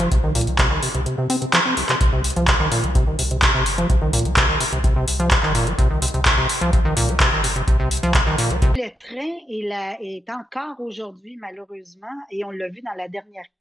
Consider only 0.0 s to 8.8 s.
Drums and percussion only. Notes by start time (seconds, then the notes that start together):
0.12 kick, closed hi-hat
0.35 open hi-hat
0.41 closed hi-hat
0.47 closed hi-hat
0.58 kick, clap, closed hi-hat
0.83 open hi-hat
0.95 closed hi-hat
1.06 closed hi-hat
1.30 open hi-hat
1.42 closed hi-hat
1.53 clap, closed hi-hat
1.77 open hi-hat
1.89 clap, closed hi-hat
2.01 kick, closed hi-hat
2.24 open hi-hat
2.30 closed hi-hat
2.36 closed hi-hat
2.48 kick, clap, closed hi-hat
2.72 open hi-hat
2.84 closed hi-hat
2.95 kick, closed hi-hat
3.19 open hi-hat
3.31 closed hi-hat
3.42 kick, clap, closed hi-hat
3.66 open hi-hat
3.78 closed hi-hat
3.90 kick, closed hi-hat
4.13 open hi-hat
4.19 closed hi-hat
4.25 closed hi-hat
4.36 kick, clap, closed hi-hat
4.60 open hi-hat
4.73 closed hi-hat
4.84 kick, closed hi-hat
5.08 open hi-hat
5.20 closed hi-hat
5.31 kick, clap, closed hi-hat
5.43 clap
5.55 open hi-hat
5.67 closed hi-hat
5.78 kick, closed hi-hat
6.02 open hi-hat
6.08 closed hi-hat
6.14 closed hi-hat
6.25 kick, clap, closed hi-hat
6.49 open hi-hat
6.61 closed hi-hat
6.73 kick, closed hi-hat
6.97 open hi-hat
7.09 closed hi-hat
7.20 kick, clap, closed hi-hat
7.44 open hi-hat
7.56 closed hi-hat
7.67 kick, closed hi-hat
7.91 open hi-hat
7.97 closed hi-hat
8.03 closed hi-hat
8.14 kick, clap, closed hi-hat
8.38 open hi-hat
8.50 closed hi-hat
8.62 kick, closed hi-hat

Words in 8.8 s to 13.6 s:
le train est, est encore aujourd'hui, malheureusement, et on l'a vu dans la dernière